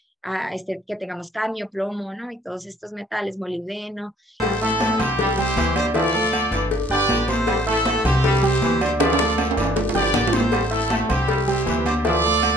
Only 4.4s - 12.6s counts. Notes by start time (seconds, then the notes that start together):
Already playing: A1 E4 A4 C5
4.42 G3, cowbell, high conga, low agogo, long guiro
4.61 A3 C4 E4 A4 E5 E6, high conga
4.80 A3, cowbell, high conga, low agogo, short guiro
4.99 C2 C4 E4 G4 C5 C6, cowbell, high conga, low conga, low agogo, short guiro
5.19 G3, cowbell, high conga, low conga, long guiro
5.37 G3 E4 G4 C5 G5, high conga, low agogo
5.56 D2 E3, cowbell, high conga, short guiro
5.76 D4 C5 D5 D6, cowbell, high conga, low agogo, short guiro
5.94 E3 F3 E4 F4 A4 D5 E5, cowbell, high conga, low agogo, long guiro
6.14 A3 A4 A5, high conga
6.33 cowbell, high conga, low agogo, short guiro
6.51 G1 E3 D4 D5 D6, cowbell, high conga, low agogo, short guiro
6.71 cowbell, high conga, long guiro
6.90 G1 D3 G4 B4 D5 G5 G6, high conga
7.09 A1, cowbell, high conga, low timbale, low agogo, short guiro
7.28 C4 E4 A4 C5 C6, cowbell, high conga, short guiro
7.47 G3, cowbell, high conga, low agogo, long guiro
7.67 A3 C4 E4 A4 E5 E6, high conga
7.85 A3, cowbell, high conga, low agogo, short guiro
8.04 C2 C4 E4 G4 C5 C6, cowbell, high conga, low conga, low agogo, short guiro
8.24 G3, cowbell, high conga, low conga, long guiro
8.42 G3 E4 G4 C5 G5, high conga, low agogo
8.62 D2 E3, cowbell, high conga, short guiro
8.81 D4 C5 D5 D6, cowbell, high conga, low agogo, short guiro
8.99 E3 F3 E4 F4 A4 D5 E5, cowbell, high bongo, high timbale, low agogo, long guiro
9.13 high timbale
9.18 A3 A4 A5, high bongo, high conga
9.38 cowbell, high conga, high timbale, low agogo, short guiro
9.51 high timbale
9.56 G1 E3 D4 D5 D6, cowbell, high conga, low agogo, short guiro
9.64 high timbale
9.76 cowbell, high conga, low timbale, long guiro
9.89 low timbale
9.94 G1 D3 G4 B4 D5 G5 G6, low bongo, high conga
10.02 low timbale
10.14 A1, cowbell, low bongo, high conga, low agogo, short guiro
10.28 low timbale
10.32 C4 E4 A4 C5 C6, cowbell, low bongo, high conga, short guiro
10.40 low timbale
10.52 G3, cowbell, high conga, low agogo, long guiro
10.71 A3 C4 E4 A4 E5 E6, high conga
10.90 A3, cowbell, high conga, low agogo, short guiro
11.09 C2 C4 E4 G4 C5 C6, cowbell, high conga, low conga, low agogo, short guiro
11.28 G3, cowbell, high conga, long guiro
11.47 G3 E4 G4 C5 G5, high conga, low agogo
11.66 D2 E3, cowbell, high conga, low timbale, short guiro
11.85 D4 C5 D5 D6, cowbell, high conga, low agogo, short guiro
12.04 E3 F3 E4 F4 A4 D5 E5, cowbell, high conga, low agogo, long guiro
12.24 A3 A4 A5, high conga
12.42 cowbell, high conga, low agogo, short guiro